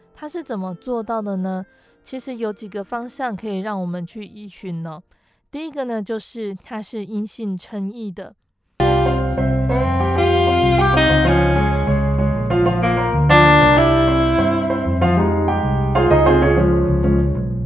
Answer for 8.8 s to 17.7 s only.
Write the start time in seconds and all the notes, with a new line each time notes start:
Already playing: C2 G3 F4 G4 G5
9.06 C4 C5 F5
9.37 C2 C4 C5 E5
9.69 C4 C5 E5
9.84 F2
10.00 G3 G4 G5
10.16 G3 F4 G4 G5
10.47 C4 C5 F5
10.62 C2
10.78 G3 G4 G5
10.93 C4 D#4 C5 F5
11.09 C#2 C4 C5 F5
11.25 F3 C#4 F4 F5
11.56 G#3 G#4 C#5
11.87 C#2 G#3 G#4 C#5
12.18 G#3 G#4 C#5
12.35 A#1
12.50 F3 F4 F5
12.66 F3 F4 F5
12.82 A#3
12.97 A#3 A#4 C5
13.13 D2
13.29 F3 D4 F4 F5
13.44 A#3 A#4 C5
13.60 C2 A#3 A#4 C5
13.75 G3 E4 G4 G5
14.07 C4 C5 E5
14.38 G2 C4 C5 E5
14.70 C4 C5 E5
14.85 F2
15.01 F3 F4 F5
15.16 G3 G#3 D#4
15.48 G4 G5
15.63 C2
15.95 F4 G#4 C5 F5
16.10 C#2 D#4 G#4 C5 D#5
16.26 C4 F4 G#4 C5
16.42 C#4 F4 G#4 C#5
16.56 F3 G#3 C#4
16.88 C#2
17.04 F3 G#3 C#4
17.35 B1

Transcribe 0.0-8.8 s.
他是怎么做到的呢？其实有几个方向可以让我们去依循呢。第一个呢，就是他是因信称义的。